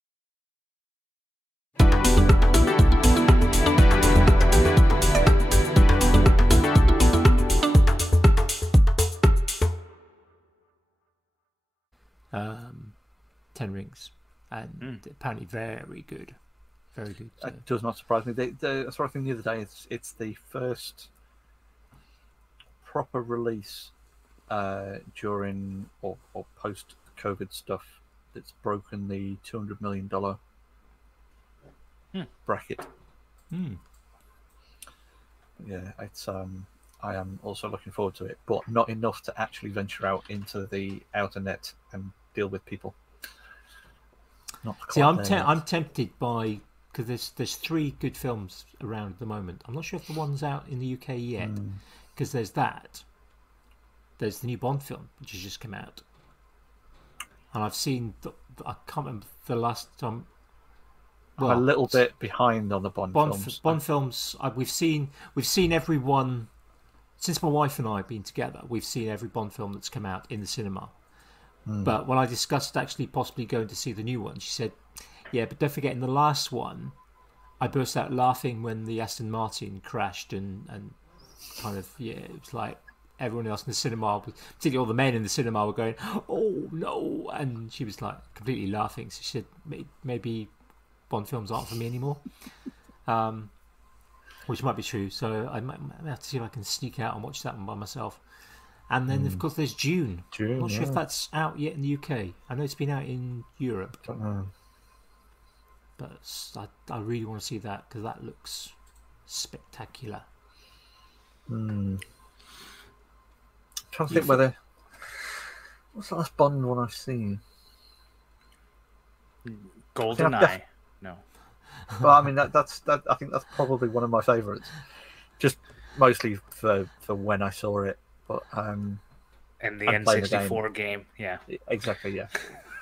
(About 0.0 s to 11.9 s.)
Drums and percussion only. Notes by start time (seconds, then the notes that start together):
1.79 kick, muted conga, djembe tone, low conga, cabasa
1.92 djembe slap
2.04 open hi-hat, muted conga, high conga, cabasa
2.17 djembe tone, high conga, djembe bass, low conga, cabasa
2.29 kick, cross-stick, muted conga, cabasa
2.42 djembe slap, high conga, djembe tone
2.54 cross-stick, open hi-hat, high conga, cabasa
2.67 muted conga, cabasa
2.79 kick, djembe tone, high conga, cabasa
2.92 muted conga
3.04 open hi-hat, djembe tone, cabasa
3.17 muted conga, high conga, cabasa
3.28 kick, cross-stick, cabasa
3.41 muted conga, djembe tone, cabasa
3.53 open hi-hat, cabasa
3.66 djembe tone, cabasa
3.78 kick, muted conga, low conga, cabasa
3.91 djembe slap, cabasa
4.03 open hi-hat, muted conga, djembe tone, high conga, cabasa
4.16 high conga, djembe bass, low conga, cabasa
4.27 kick, cross-stick, muted conga, djembe tone, cabasa
4.41 djembe slap, cabasa
4.52 open hi-hat, high conga, cabasa
4.65 muted conga, djembe tone, cabasa
4.77 kick, cabasa
4.90 djembe slap, muted conga, djembe tone
5.02 open hi-hat, cabasa
5.15 muted conga, cabasa
5.26 kick, cross-stick, djembe tone, cabasa
5.40 muted conga, cabasa
5.51 open hi-hat, djembe tone, cabasa
5.65 cabasa
5.76 kick, muted conga, low conga, cabasa
5.89 djembe slap, djembe tone
6.01 open hi-hat, muted conga, high conga, cabasa
6.13 djembe tone, high conga, djembe bass, low conga, cabasa
6.26 kick, cross-stick, muted conga, cabasa
6.39 djembe slap, high conga
6.51 cross-stick, open hi-hat, djembe tone, high conga, cabasa
6.64 muted conga, cabasa
6.75 kick, high conga, djembe tone, cabasa
6.89 muted conga
7.00 open hi-hat, cabasa
7.13 muted conga, djembe tone, high conga, cabasa
7.25 kick, cross-stick, cabasa
7.38 muted conga, djembe tone, cabasa
7.50 open hi-hat, cabasa
7.63 cabasa
7.75 kick, djembe tone, cabasa
7.87 djembe slap, cabasa
7.99 open hi-hat, djembe tone, cabasa
8.13 djembe bass, cabasa
8.24 kick, cross-stick, cabasa
8.37 djembe slap, djembe tone, cabasa
8.49 open hi-hat, cabasa
8.62 djembe tone, cabasa
8.74 kick, cabasa
8.87 djembe slap
8.98 open hi-hat, djembe tone, cabasa
9.12 cabasa
9.23 kick, cross-stick, djembe tone, cabasa
9.36 cabasa
9.48 open hi-hat, cabasa
9.61 djembe slap, djembe tone, cabasa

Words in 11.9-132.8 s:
um, Ten Rings, and apparently very good, very good. So. It does not surprise me. They, they, I saw a thing the other day. It's it's the first proper release uh, during or, or post COVID stuff that's broken the two hundred million dollar Hmm. bracket. Hmm. Yeah, it's um. I am also looking forward to it, but not enough to actually venture out into the outer net and deal with people. Not See, I'm te- I'm tempted by because there's there's three good films around at the moment. I'm not sure if the one's out in the UK yet Hmm. because there's that. There's the new Bond film which has just come out, and I've seen. The, I can't remember the last time. I'm a little bit behind on the Bond, Bond films. Bond films. Uh, we've seen we've seen every one since my wife and I have been together. We've seen every Bond film that's come out in the cinema. But when I discussed actually possibly going to see the new one, she said, "Yeah, but don't forget in the last one, I burst out laughing when the Aston Martin crashed and and kind of yeah, it was like." Everyone else in the cinema, particularly all the men in the cinema, were going, "Oh no!" And she was like completely laughing. So she said, "Maybe Bond films aren't for me anymore." Um, which might be true. So I might, might have to see if I can sneak out and watch that one by myself. And then, of course, there's Dune. Dune, I'm not sure if that's out yet in the UK. I know it's been out in Europe, Don't know. but s- I, I really want to see that because that looks spectacular. Hmm. Trying to You think whether what's the last Bond one I've seen. Golden Yeah. Eye. No. Well, I mean that, that's that. I think that's probably one of my favourites, just mostly for for when I saw it. But um, And the playing the N64 game. Yeah. exactly, yeah,